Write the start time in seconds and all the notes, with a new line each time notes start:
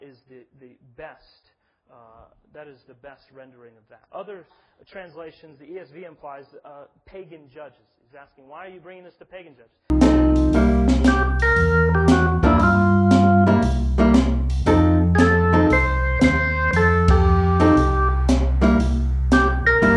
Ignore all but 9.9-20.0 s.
Already playing: C2
10.01 F3 C4 D#4 A4, snare, closed hi-hat
10.36 open hi-hat
10.52 C2 G3 A#3 E4, open hi-hat
10.88 snare
11.04 G4, snare, closed hi-hat
11.40 A#4, open hi-hat
11.56 E2, open hi-hat
11.95 G4
12.08 F#4, snare, closed hi-hat
12.43 F2 F3 A#3 D4 E4, kick
12.58 G2 E4, open hi-hat
12.63 F4
13.11 snare, closed hi-hat
13.47 G3 A#3 E4
13.62 C2, open hi-hat
13.98 G3 A#3 E4
14.14 snare, closed hi-hat
14.50 open hi-hat
14.66 F2 F3 C4 D#4 A4, open hi-hat
15.15 G#4, snare, closed hi-hat
15.20 A4
15.53 F3 C4 D#4 A4
15.69 C2 C5, open hi-hat
16.21 D#2 C5, snare, closed hi-hat
16.73 F2 A4, open hi-hat
17.08 G4, kick, ride
17.60 F3 C4 D#4 A4, open hi-hat
17.76 C2, open hi-hat
18.29 snare, closed hi-hat
18.61 G3 A#3 E4, open hi-hat
18.79 C2, open hi-hat
19.32 G4, snare, closed hi-hat
19.65 C2 A#4
19.82 G1 G3 A#3 E4, open hi-hat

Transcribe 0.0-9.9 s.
is the, the best. Uh, that is the best rendering of that. Other translations, the ESV implies uh, pagan judges. He's asking, why are you bringing this to pagan judges?